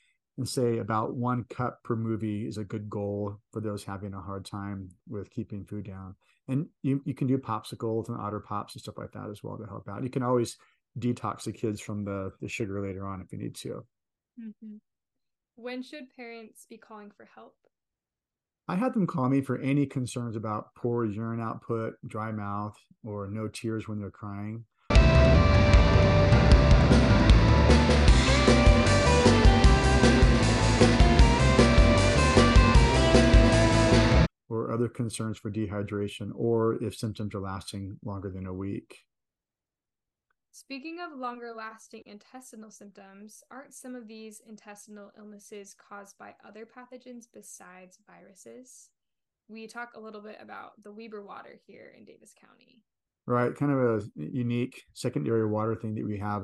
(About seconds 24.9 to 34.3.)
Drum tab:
CC |----------------|----------------|x---------------|----------------|
HH |----------------|----------------|--x-x-x-x-x-x-x-|x-x-x-x-x-x-x-x-|
SD |----------------|----o-------o-o-|----o-------o---|----o--o----oo--|
T2 |----o-o-------o-|----o-oo--------|----------------|----------------|
FT |o-oo----o-oo--o-|o-oo----oooo----|----------------|----------------|
BD |o-------o-------|o-o-----o-------|o-----o-------o-|o-----o-------o-|

CC |----------------|----------------|
HH |x-x-x-x-x-x-x-x-|x-x-x-x-x-x-----|
SD |----o-------o---|----o--o----o---|
T2 |----------------|----------------|
FT |----------------|--------------o-|
BD |o-----o-------o-|o-----o---------|